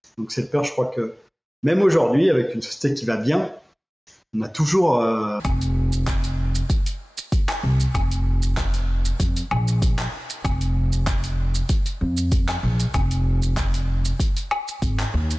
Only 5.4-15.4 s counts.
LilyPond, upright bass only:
\new Staff \with { instrumentName = "Upright bass" } { \clef bass \time 4/4 \key f \minor \tempo 4 = 96 f,,2 r4. c,8 | f,,2 f,8 bes,,4 r8 | f,,2 r8 f,4 bes,,8 | f,,2 r4 aes,,8 ees,8 | }